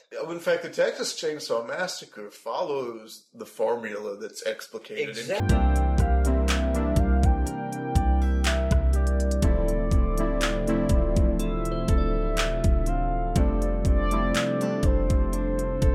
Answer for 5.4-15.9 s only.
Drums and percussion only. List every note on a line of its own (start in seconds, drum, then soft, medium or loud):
5.49 kick loud
5.49 closed hi-hat medium
5.76 closed hi-hat medium
5.98 kick medium
5.98 cross-stick medium
5.98 closed hi-hat medium
6.25 closed hi-hat medium
6.48 clap loud
6.48 closed hi-hat medium
6.75 closed hi-hat soft
6.96 kick loud
6.96 closed hi-hat medium
7.23 kick loud
7.23 closed hi-hat soft
7.47 closed hi-hat medium
7.73 closed hi-hat medium
7.95 kick medium
7.95 closed hi-hat medium
8.44 clap loud
8.44 closed hi-hat medium
8.71 kick medium
8.71 cross-stick loud
8.71 closed hi-hat soft
8.93 closed hi-hat soft
8.93 open hi-hat medium
9.07 closed hi-hat soft
9.20 closed hi-hat medium
9.31 closed hi-hat medium
9.42 kick loud
9.42 closed hi-hat medium
9.68 closed hi-hat soft
9.91 kick medium
9.91 closed hi-hat soft
10.18 closed hi-hat medium
10.41 clap loud
10.41 closed hi-hat medium
10.67 closed hi-hat soft
10.89 kick loud
10.89 closed hi-hat medium
11.16 kick loud
11.16 closed hi-hat soft
11.40 closed hi-hat medium
11.65 closed hi-hat medium
11.88 kick medium
11.88 closed hi-hat medium
12.37 clap loud
12.37 closed hi-hat medium
12.64 kick medium
12.64 closed hi-hat medium
12.86 closed hi-hat medium
13.36 kick loud
13.36 closed hi-hat medium
13.62 closed hi-hat medium
13.85 kick medium
13.85 closed hi-hat medium
14.11 closed hi-hat medium
14.35 clap loud
14.35 closed hi-hat medium
14.61 closed hi-hat soft
14.83 kick loud
14.83 closed hi-hat medium
15.10 kick medium
15.10 closed hi-hat soft
15.33 closed hi-hat medium
15.59 closed hi-hat medium
15.82 kick medium
15.82 closed hi-hat medium